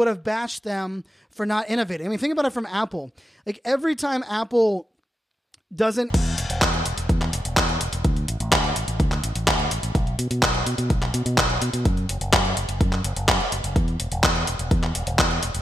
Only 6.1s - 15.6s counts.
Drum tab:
CC |x---------------|----------------|----------------|----------------|
HH |xxxxxxxxxxxxxxxx|xxxxxxxxxxxxxxxx|xxxxxxxxxxxxxxxx|xxxxxxxxxxxxxxxx|
CP |----x----x--x---|----x----x--x---|----x----x--x---|----x----x--x---|
BD |o---o---o---o---|o---o---o---o---|o---o---o---o---|o---o---o---o---|

CC |----------------|
HH |xxxxxxxxxxxxxxxx|
CP |----x----x--x---|
BD |o---o---o---o---|